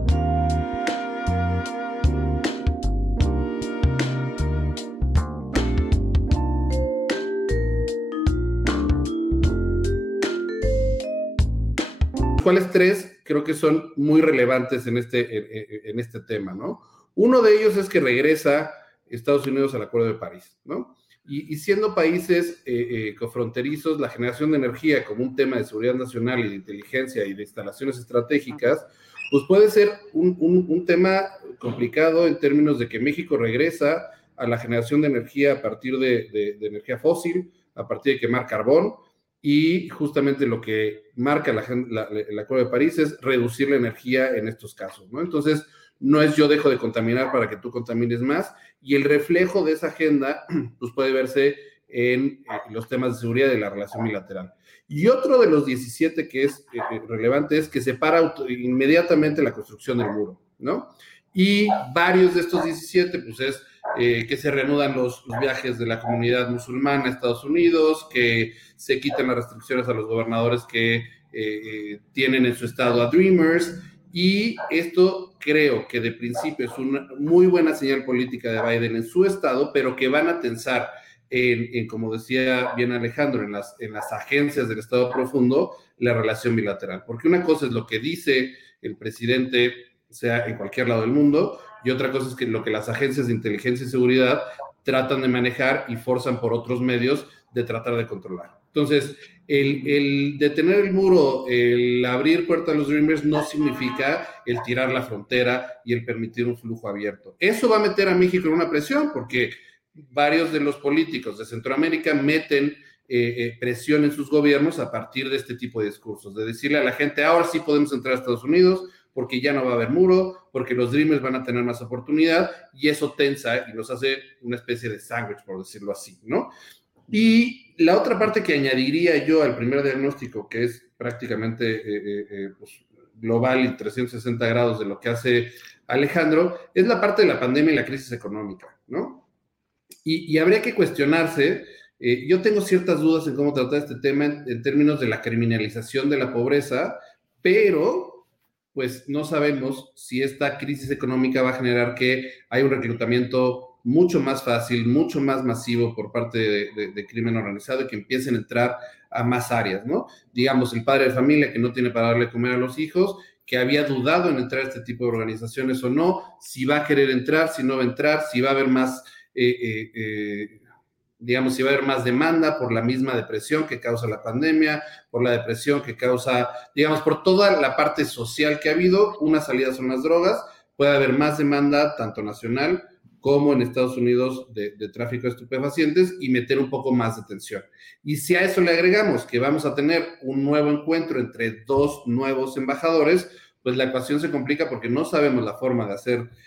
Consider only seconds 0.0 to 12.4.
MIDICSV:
0, 0, Header, 1, 7, 480
1, 0, Start_track
1, 0, Tempo, 779221
1, 52, Time_signature, 4, 2, 24, 8
1, 7638, End_track
2, 0, Start_track
2, 0, Title_t, "Vibraphone"
2, 0, Program_c, 0, 11
2, 70, Note_on_c, 0, 77, 98
2, 3396, Note_off_c, 0, 77, 0
2, 4130, Note_on_c, 0, 72, 81
2, 4354, Note_off_c, 0, 72, 0
2, 4376, Note_on_c, 0, 67, 76
2, 4598, Note_off_c, 0, 67, 0
2, 4612, Note_on_c, 0, 70, 87
2, 5002, Note_on_c, 0, 63, 72
2, 5011, Note_off_c, 0, 70, 0
2, 5092, Note_on_c, 0, 65, 75
2, 5097, Note_off_c, 0, 63, 0
2, 5337, Note_on_c, 0, 62, 75
2, 5339, Note_off_c, 0, 65, 0
2, 5558, Note_off_c, 0, 62, 0
2, 5584, Note_on_c, 0, 64, 81
2, 5802, Note_off_c, 0, 64, 0
2, 5822, Note_on_c, 0, 65, 82
2, 6041, Note_off_c, 0, 65, 0
2, 6065, Note_on_c, 0, 67, 83
2, 6282, Note_off_c, 0, 67, 0
2, 6314, Note_on_c, 0, 65, 84
2, 6454, Note_off_c, 0, 65, 0
2, 6460, Note_on_c, 0, 69, 79
2, 6545, Note_off_c, 0, 69, 0
2, 6545, Note_on_c, 0, 72, 94
2, 6762, Note_off_c, 0, 72, 0
2, 6798, Note_on_c, 0, 75, 86
2, 6900, Note_off_c, 0, 75, 0
2, 7638, End_track
3, 0, Start_track
3, 0, Title_t, "Saxophone section"
3, 0, Program_c, 1, 65
3, 51, Note_on_c, 1, 70, 78
3, 52, Note_on_c, 1, 55, 67
3, 53, Note_on_c, 1, 65, 70
3, 1707, Note_off_c, 1, 70, 0
3, 1708, Note_off_c, 1, 55, 0
3, 1708, Note_off_c, 1, 65, 0
3, 1971, Note_on_c, 1, 70, 80
3, 1972, Note_on_c, 1, 63, 69
3, 1973, Note_on_c, 1, 55, 72
3, 3148, Note_off_c, 1, 55, 0
3, 3148, Note_off_c, 1, 63, 0
3, 3148, Note_off_c, 1, 70, 0
3, 3410, Note_on_c, 1, 62, 64
3, 3412, Note_on_c, 1, 53, 61
3, 3412, Note_on_c, 1, 69, 68
3, 3647, Note_off_c, 1, 62, 0
3, 3647, Note_off_c, 1, 69, 0
3, 3648, Note_off_c, 1, 53, 0
3, 7638, End_track
4, 0, Start_track
4, 0, Title_t, "Tine electric piano"
4, 0, Program_c, 2, 4
4, 0, Control_c, 2, 64, 127
4, 0, Note_on_c, 2, 50, 55
4, 0, Note_on_c, 2, 56, 59
4, 0, Note_on_c, 2, 60, 56
4, 0, Note_on_c, 2, 65, 54
4, 0, Note_on_c, 2, 67, 70
4, 0, Note_on_c, 2, 75, 64
4, 36, Note_on_c, 2, 58, 64
4, 48, Note_off_c, 2, 60, 0
4, 48, Note_on_c, 2, 60, 57
4, 60, Control_c, 2, 64, 0
4, 62, Note_on_c, 2, 62, 58
4, 64, Note_off_c, 2, 65, 0
4, 65, Note_off_c, 2, 75, 0
4, 66, Note_off_c, 2, 56, 0
4, 67, Note_off_c, 2, 67, 0
4, 75, Note_on_c, 2, 65, 64
4, 81, Note_off_c, 2, 50, 0
4, 88, Note_on_c, 2, 67, 74
4, 154, Control_c, 2, 64, 127
4, 1220, Note_off_c, 2, 58, 0
4, 1226, Note_off_c, 2, 60, 0
4, 1233, Note_off_c, 2, 62, 0
4, 1240, Note_off_c, 2, 65, 0
4, 1246, Note_off_c, 2, 67, 0
4, 1250, Note_on_c, 2, 58, 57
4, 1257, Note_on_c, 2, 60, 55
4, 1263, Note_on_c, 2, 62, 54
4, 1271, Note_on_c, 2, 65, 55
4, 1276, Note_on_c, 2, 66, 53
4, 1313, Note_off_c, 2, 66, 0
4, 1318, Note_on_c, 2, 67, 64
4, 1947, Note_off_c, 2, 58, 0
4, 1955, Note_on_c, 2, 58, 78
4, 1961, Note_off_c, 2, 62, 0
4, 1968, Note_on_c, 2, 62, 70
4, 1974, Note_off_c, 2, 60, 0
4, 1981, Control_c, 2, 64, 0
4, 1982, Note_off_c, 2, 65, 0
4, 1983, Note_on_c, 2, 63, 71
4, 1996, Note_on_c, 2, 65, 71
4, 2000, Note_off_c, 2, 67, 0
4, 2008, Note_on_c, 2, 67, 84
4, 2068, Control_c, 2, 64, 127
4, 3379, Note_off_c, 2, 58, 0
4, 3386, Note_off_c, 2, 62, 0
4, 3393, Note_off_c, 2, 63, 0
4, 3400, Note_off_c, 2, 65, 0
4, 3405, Note_off_c, 2, 67, 0
4, 3405, Note_on_c, 2, 57, 74
4, 3410, Note_on_c, 2, 60, 65
4, 3419, Note_on_c, 2, 62, 64
4, 3422, Control_c, 2, 64, 0
4, 3425, Note_on_c, 2, 65, 65
4, 3431, Note_on_c, 2, 67, 84
4, 3521, Control_c, 2, 64, 127
4, 3866, Note_on_c, 2, 58, 67
4, 3872, Note_off_c, 2, 62, 0
4, 3879, Note_on_c, 2, 62, 65
4, 3889, Note_off_c, 2, 57, 0
4, 3891, Note_off_c, 2, 60, 0
4, 3893, Note_on_c, 2, 63, 68
4, 3899, Note_off_c, 2, 65, 0
4, 3900, Control_c, 2, 64, 0
4, 3902, Note_off_c, 2, 67, 0
4, 3907, Note_on_c, 2, 65, 65
4, 3920, Note_on_c, 2, 81, 77
4, 3999, Control_c, 2, 64, 127
4, 5295, Note_off_c, 2, 58, 0
4, 5301, Note_off_c, 2, 62, 0
4, 5308, Note_off_c, 2, 63, 0
4, 5315, Note_off_c, 2, 65, 0
4, 5321, Note_off_c, 2, 81, 0
4, 5326, Note_on_c, 2, 58, 54
4, 5330, Note_on_c, 2, 62, 53
4, 5338, Note_on_c, 2, 64, 53
4, 5341, Control_c, 2, 64, 0
4, 5345, Note_on_c, 2, 67, 51
4, 5350, Note_on_c, 2, 69, 63
4, 5463, Control_c, 2, 64, 127
4, 5797, Note_on_c, 2, 57, 61
4, 5809, Note_off_c, 2, 58, 0
4, 5809, Note_on_c, 2, 60, 54
4, 5811, Note_off_c, 2, 62, 0
4, 5815, Note_off_c, 2, 64, 0
4, 5819, Note_off_c, 2, 67, 0
4, 5820, Control_c, 2, 64, 0
4, 5821, Note_off_c, 2, 69, 0
4, 5822, Note_on_c, 2, 63, 58
4, 5836, Note_on_c, 2, 67, 56
4, 5851, Note_on_c, 2, 69, 69
4, 5915, Control_c, 2, 64, 127
4, 7460, Note_off_c, 2, 57, 0
4, 7466, Note_off_c, 2, 60, 0
4, 7473, Note_off_c, 2, 63, 0
4, 7478, Note_on_c, 2, 60, 72
4, 7480, Note_off_c, 2, 67, 0
4, 7487, Note_off_c, 2, 69, 0
4, 7491, Note_on_c, 2, 62, 65
4, 7500, Control_c, 2, 64, 0
4, 7501, Note_on_c, 2, 65, 68
4, 7517, Note_on_c, 2, 67, 67
4, 7532, Note_on_c, 2, 81, 80
4, 7602, Control_c, 2, 64, 127
4, 7638, Note_off_c, 2, 60, 0
4, 7638, Note_off_c, 2, 62, 0
4, 7638, Note_off_c, 2, 65, 0
4, 7638, Note_off_c, 2, 67, 0
4, 7638, Note_off_c, 2, 81, 0
4, 7638, End_track
5, 0, Start_track
5, 0, Title_t, "Fingered electric bass"
5, 0, Program_c, 3, 33
5, 0, Note_on_c, 3, 34, 92
5, 63, Note_off_c, 3, 34, 0
5, 63, Note_on_c, 3, 39, 105
5, 365, Note_off_c, 3, 39, 0
5, 785, Note_on_c, 3, 41, 88
5, 970, Note_off_c, 3, 41, 0
5, 1263, Note_on_c, 3, 38, 79
5, 1449, Note_off_c, 3, 38, 0
5, 1746, Note_on_c, 3, 31, 79
5, 1931, Note_off_c, 3, 31, 0
5, 1983, Note_on_c, 3, 36, 98
5, 2095, Note_off_c, 3, 36, 0
5, 2369, Note_on_c, 3, 48, 84
5, 2629, Note_off_c, 3, 48, 0
5, 2706, Note_on_c, 3, 38, 86
5, 2891, Note_off_c, 3, 38, 0
5, 3089, Note_on_c, 3, 36, 82
5, 3184, Note_off_c, 3, 36, 0
5, 3184, Note_on_c, 3, 38, 83
5, 3326, Note_off_c, 3, 38, 0
5, 3326, Note_on_c, 3, 36, 80
5, 3397, Note_off_c, 3, 36, 0
5, 3424, Note_on_c, 3, 34, 104
5, 3535, Note_off_c, 3, 34, 0
5, 3653, Note_on_c, 3, 31, 86
5, 3843, Note_off_c, 3, 31, 0
5, 3896, Note_on_c, 3, 36, 86
5, 4201, Note_off_c, 3, 36, 0
5, 4623, Note_on_c, 3, 33, 70
5, 4809, Note_off_c, 3, 33, 0
5, 5099, Note_on_c, 3, 34, 78
5, 5347, Note_off_c, 3, 34, 0
5, 5347, Note_on_c, 3, 36, 90
5, 5457, Note_off_c, 3, 36, 0
5, 5486, Note_on_c, 3, 36, 79
5, 5557, Note_off_c, 3, 36, 0
5, 5736, Note_on_c, 3, 36, 78
5, 5803, Note_off_c, 3, 36, 0
5, 5819, Note_on_c, 3, 29, 93
5, 6122, Note_off_c, 3, 29, 0
5, 6547, Note_on_c, 3, 31, 77
5, 6731, Note_off_c, 3, 31, 0
5, 7023, Note_on_c, 3, 33, 80
5, 7209, Note_off_c, 3, 33, 0
5, 7511, Note_on_c, 3, 34, 86
5, 7638, Note_off_c, 3, 34, 0
5, 7638, End_track
6, 0, Start_track
6, 0, Title_t, "Muted fingered electric bass strokes"
6, 449, Note_on_c, 9, 29, 43
6, 510, Note_off_c, 9, 29, 0
6, 2225, Note_on_c, 9, 29, 48
6, 2286, Note_off_c, 9, 29, 0
6, 7638, End_track
7, 0, Start_track
7, 0, Title_t, "Drums"
7, 53, Note_on_c, 9, 36, 106
7, 57, Note_on_c, 9, 42, 76
7, 114, Note_off_c, 9, 36, 0
7, 119, Note_off_c, 9, 42, 0
7, 304, Note_on_c, 9, 42, 62
7, 366, Note_off_c, 9, 42, 0
7, 537, Note_on_c, 9, 26, 89
7, 537, Note_on_c, 9, 42, 82
7, 542, Note_on_c, 9, 38, 107
7, 598, Note_off_c, 9, 42, 0
7, 599, Note_off_c, 9, 26, 0
7, 604, Note_off_c, 9, 38, 0
7, 778, Note_on_c, 9, 42, 63
7, 839, Note_off_c, 9, 42, 0
7, 1018, Note_on_c, 9, 42, 86
7, 1080, Note_off_c, 9, 42, 0
7, 1256, Note_on_c, 9, 36, 92
7, 1261, Note_on_c, 9, 42, 60
7, 1318, Note_off_c, 9, 36, 0
7, 1323, Note_off_c, 9, 42, 0
7, 1504, Note_on_c, 9, 26, 84
7, 1506, Note_on_c, 9, 42, 89
7, 1509, Note_on_c, 9, 38, 109
7, 1566, Note_off_c, 9, 26, 0
7, 1567, Note_off_c, 9, 42, 0
7, 1571, Note_off_c, 9, 38, 0
7, 1643, Note_on_c, 9, 36, 76
7, 1704, Note_off_c, 9, 36, 0
7, 1740, Note_on_c, 9, 42, 63
7, 1801, Note_off_c, 9, 42, 0
7, 1975, Note_on_c, 9, 36, 106
7, 1981, Note_on_c, 9, 42, 77
7, 2036, Note_off_c, 9, 36, 0
7, 2043, Note_off_c, 9, 42, 0
7, 2229, Note_on_c, 9, 42, 65
7, 2290, Note_off_c, 9, 42, 0
7, 2362, Note_on_c, 9, 36, 90
7, 2424, Note_off_c, 9, 36, 0
7, 2460, Note_on_c, 9, 26, 85
7, 2460, Note_on_c, 9, 42, 79
7, 2466, Note_on_c, 9, 38, 111
7, 2522, Note_off_c, 9, 26, 0
7, 2522, Note_off_c, 9, 42, 0
7, 2527, Note_off_c, 9, 38, 0
7, 2697, Note_on_c, 9, 42, 58
7, 2758, Note_off_c, 9, 42, 0
7, 2937, Note_on_c, 9, 42, 86
7, 2999, Note_off_c, 9, 42, 0
7, 3175, Note_on_c, 9, 36, 90
7, 3181, Note_on_c, 9, 42, 66
7, 3237, Note_off_c, 9, 36, 0
7, 3243, Note_off_c, 9, 42, 0
7, 3422, Note_on_c, 9, 26, 86
7, 3423, Note_on_c, 9, 42, 92
7, 3427, Note_on_c, 9, 38, 105
7, 3483, Note_off_c, 9, 26, 0
7, 3485, Note_off_c, 9, 42, 0
7, 3488, Note_off_c, 9, 38, 0
7, 3558, Note_on_c, 9, 36, 78
7, 3620, Note_off_c, 9, 36, 0
7, 3647, Note_on_c, 9, 36, 86
7, 3649, Note_on_c, 9, 42, 60
7, 3709, Note_off_c, 9, 36, 0
7, 3711, Note_off_c, 9, 42, 0
7, 3787, Note_on_c, 9, 36, 85
7, 3849, Note_off_c, 9, 36, 0
7, 3890, Note_on_c, 9, 36, 101
7, 3894, Note_on_c, 9, 42, 70
7, 3951, Note_off_c, 9, 36, 0
7, 3956, Note_off_c, 9, 42, 0
7, 4140, Note_on_c, 9, 42, 57
7, 4201, Note_off_c, 9, 42, 0
7, 4371, Note_on_c, 9, 26, 81
7, 4371, Note_on_c, 9, 42, 77
7, 4376, Note_on_c, 9, 38, 99
7, 4433, Note_off_c, 9, 26, 0
7, 4433, Note_off_c, 9, 42, 0
7, 4438, Note_off_c, 9, 38, 0
7, 4612, Note_on_c, 9, 42, 53
7, 4673, Note_off_c, 9, 42, 0
7, 4852, Note_on_c, 9, 42, 77
7, 4913, Note_off_c, 9, 42, 0
7, 5092, Note_on_c, 9, 36, 86
7, 5096, Note_on_c, 9, 42, 58
7, 5153, Note_off_c, 9, 36, 0
7, 5157, Note_off_c, 9, 42, 0
7, 5339, Note_on_c, 9, 26, 81
7, 5341, Note_on_c, 9, 42, 87
7, 5344, Note_on_c, 9, 38, 103
7, 5401, Note_off_c, 9, 26, 0
7, 5403, Note_off_c, 9, 42, 0
7, 5406, Note_off_c, 9, 38, 0
7, 5479, Note_on_c, 9, 36, 73
7, 5541, Note_off_c, 9, 36, 0
7, 5575, Note_on_c, 9, 42, 59
7, 5637, Note_off_c, 9, 42, 0
7, 5812, Note_on_c, 9, 36, 103
7, 5815, Note_on_c, 9, 42, 74
7, 5873, Note_off_c, 9, 36, 0
7, 5876, Note_off_c, 9, 42, 0
7, 6062, Note_on_c, 9, 42, 59
7, 6123, Note_off_c, 9, 42, 0
7, 6299, Note_on_c, 9, 26, 85
7, 6299, Note_on_c, 9, 42, 81
7, 6304, Note_on_c, 9, 38, 95
7, 6360, Note_off_c, 9, 26, 0
7, 6360, Note_off_c, 9, 42, 0
7, 6365, Note_off_c, 9, 38, 0
7, 6538, Note_on_c, 9, 46, 42
7, 6600, Note_off_c, 9, 46, 0
7, 6775, Note_on_c, 9, 42, 79
7, 6836, Note_off_c, 9, 42, 0
7, 7015, Note_on_c, 9, 36, 89
7, 7020, Note_on_c, 9, 42, 61
7, 7077, Note_off_c, 9, 36, 0
7, 7081, Note_off_c, 9, 42, 0
7, 7256, Note_on_c, 9, 26, 81
7, 7257, Note_on_c, 9, 42, 85
7, 7261, Note_on_c, 9, 38, 102
7, 7317, Note_off_c, 9, 26, 0
7, 7319, Note_off_c, 9, 42, 0
7, 7322, Note_off_c, 9, 38, 0
7, 7400, Note_on_c, 9, 36, 72
7, 7462, Note_off_c, 9, 36, 0
7, 7493, Note_on_c, 9, 42, 59
7, 7555, Note_off_c, 9, 42, 0
7, 7638, End_track
0, 0, End_of_file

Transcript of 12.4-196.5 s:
cuales tres creo que son muy relevantes en este, en, este tema, ¿no? Uno de ellos es que regresa Estados Unidos al Acuerdo de París, ¿no? Y, siendo países eh, eh, cofronterizos, la generación de energía como un tema de seguridad nacional y de inteligencia y de instalaciones estratégicas, pues puede ser un, un, tema complicado en términos de que México regresa a la generación de energía a partir de, de, de energía fósil, a partir de quemar carbón, y justamente lo que marca la, el Acuerdo de París es reducir la energía en estos casos, ¿no? Entonces, no es yo dejo de contaminar para que tú contamines más, y el reflejo de esa agenda, pues puede verse en, los temas de seguridad de la relación bilateral. Y otro de los 17 que es eh, eh, relevante es que separa inmediatamente la construcción del muro, ¿no? Y varios de estos 17, pues es eh, que se reanudan los, viajes de la comunidad musulmana a Estados Unidos, que se quiten las restricciones a los gobernadores que eh, eh, tienen en su estado a Dreamers. Y esto creo que de principio es una muy buena señal política de Biden en su estado, pero que van a tensar en, como decía bien Alejandro, en las, en las agencias del Estado profundo, la relación bilateral. Porque una cosa es lo que dice el presidente, sea en cualquier lado del mundo, y otra cosa es que lo que las agencias de inteligencia y seguridad tratan de manejar y forzan por otros medios de tratar de controlar. Entonces, el, detener el muro, el abrir puertas a los Dreamers no significa el tirar la frontera y el permitir un flujo abierto. Eso va a meter a México en una presión porque varios de los políticos de Centroamérica meten eh, eh, presión en sus gobiernos a partir de este tipo de discursos, de decirle a la gente, ahora sí podemos entrar a Estados Unidos, porque ya no va a haber muro, porque los Dreamers van a tener más oportunidad y eso tensa y los hace una especie de sándwich, por decirlo así, ¿no? Y la otra parte que añadiría yo al primer diagnóstico, que es prácticamente eh, eh, eh, pues, global y 360 grados de lo que hace Alejandro, es la parte de la pandemia y la crisis económica, ¿no? Y, habría que cuestionarse, yo tengo ciertas dudas en cómo tratar este tema en términos de la criminalización de la pobreza, pero pues no sabemos si esta crisis económica va a generar que haya un reclutamiento mucho más fácil, mucho más masivo por parte de, crimen organizado y que empiecen a entrar a más áreas, ¿no? Digamos, el padre de familia que no tiene para darle comer a los hijos, que había dudado en entrar a este tipo de organizaciones o no, si va a querer entrar, si no va a entrar, si va a haber más eh, eh, eh, digamos, si va a haber más demanda por la misma depresión que causa la pandemia, por la depresión que causa, digamos, por toda la parte social que ha habido, una salida son las drogas, puede haber más demanda tanto nacional como en Estados Unidos de, tráfico de estupefacientes y meter un poco más de tensión. Y si a eso le agregamos que vamos a tener un nuevo encuentro entre dos nuevos embajadores, pues la ecuación se complica porque no sabemos la forma de hacer